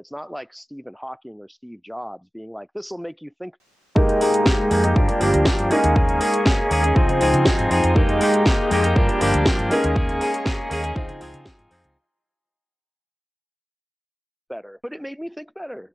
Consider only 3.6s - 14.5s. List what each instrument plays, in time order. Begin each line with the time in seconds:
3.95 clean electric guitar G#3 A#3 D#4 G4, grand piano G#3 D#4 G4 A#4, string machine G#3 D#5 G5 A#5, kick
4.09 closed hi-hat
4.20 clean electric guitar G#3 A#3 D#4 G4, open hi-hat
4.34 closed hi-hat
4.45 clean electric guitar G#3 A#3 D#4 G4, kick, snare
4.70 fingered electric bass F2, clean electric guitar G#3 A#3 D#4 G4, open hi-hat
4.83 clean electric guitar A#3 D#4 G4, closed hi-hat
4.95 fingered electric bass G2, clean electric guitar F3 D4 G4, grand piano G3 D4 F4 A#4, string machine G4 F5, kick
5.08 clean electric guitar A#3 D4 G4, closed hi-hat
5.20 fingered electric bass G1, clean electric guitar F3 A#3 D4 G4, open hi-hat
5.34 fingered electric bass D2, closed hi-hat
5.45 clean electric guitar F3 A#3 D4 G4, kick, snare
5.59 fingered electric bass G2, closed hi-hat
5.70 grand piano G#3 C#4 D#4 A#4, clean electric guitar A#3 C#4 G#4, string machine G#4 D#5 C#6, open hi-hat
5.84 fingered electric bass D#2, closed hi-hat
5.95 clean electric guitar A#3 C#4 G#4, kick
6.09 closed hi-hat
6.20 clean electric guitar A#3 C#4 G#4, open hi-hat
6.34 closed hi-hat
6.45 clean electric guitar A#3 C#4 G#4, kick, snare
6.70 fingered electric bass D#2, clean electric guitar A#3 C#4 G#4, open hi-hat
6.83 clean electric guitar C#4 G#4, closed hi-hat
6.95 fingered electric bass C#2, grand piano F3 D#4 C5, clean electric guitar F3 C4 D#4 G#4, string machine F4 C6, kick
7.08 fingered electric bass C#3, clean electric guitar C4 D#4 G#4, closed hi-hat
7.20 fingered electric bass C#2, clean electric guitar F3 C4 D#4 G#4, open hi-hat
7.34 fingered electric bass C#3, closed hi-hat
7.46 clean electric guitar F3 C4 D#4 G#4, kick, snare
7.59 fingered electric bass G#2, closed hi-hat
7.70 fingered electric bass F2, clean electric guitar F3 C4 D#4 G#4, open hi-hat
7.84 fingered electric bass F2, closed hi-hat
7.95 grand piano G#3 D#4 G4 A#4, clean electric guitar G#3 A#3 D#4 G4, string machine G#3 G5 A#5, kick
8.09 closed hi-hat
8.20 clean electric guitar G#3 A#3 D#4 G4, open hi-hat
8.34 closed hi-hat
8.46 clean electric guitar G#3 A#3 D#4 G4, kick, snare
8.70 fingered electric bass F2, clean electric guitar G#3 A#3 D#4 G4, open hi-hat
8.83 clean electric guitar A#3 D#4 G4, closed hi-hat
8.95 clean electric guitar F3 A#3 D4 G4, grand piano G3 D4 F4 A#4, string machine G4 F5, kick
9.08 clean electric guitar A#3 D4 G4, closed hi-hat
9.20 fingered electric bass G1, clean electric guitar F3 A#3 D4 G4, open hi-hat
9.34 fingered electric bass D2, closed hi-hat
9.46 clean electric guitar F3 A#3 D4 G4, kick, snare
9.59 fingered electric bass G2, closed hi-hat
9.70 grand piano G#3 C#4 D#4 A#4, clean electric guitar A#3 C#4 G#4, string machine G#4 D#5 C#6, open hi-hat
9.84 fingered electric bass D#2, closed hi-hat
9.95 clean electric guitar A#3 C#4 G#4, kick
10.09 closed hi-hat
10.20 clean electric guitar A#3 C#4 G#4, open hi-hat
10.34 closed hi-hat
10.45 clean electric guitar A#3 C#4 G#4, kick, snare
10.70 fingered electric bass D#2, clean electric guitar A#3 C#4 G#4, open hi-hat
10.83 clean electric guitar C#4 G#4, closed hi-hat
10.95 fingered electric bass C#2, clean electric guitar F3 C4 D#4 G#4, grand piano F3 D#4 C5, string machine F4 C6, kick
11.08 fingered electric bass C#3, clean electric guitar C4 D#4 G#4, closed hi-hat
11.20 fingered electric bass C#2, clean electric guitar F3 C4 D#4 G#4, open hi-hat
11.34 fingered electric bass C#3, closed hi-hat
11.45 clean electric guitar F3 C4 D#4 G#4, kick, snare
11.59 fingered electric bass G#2, closed hi-hat
11.70 fingered electric bass F2, clean electric guitar F3 C4 D#4 G#4, open hi-hat
11.84 fingered electric bass C#2, closed hi-hat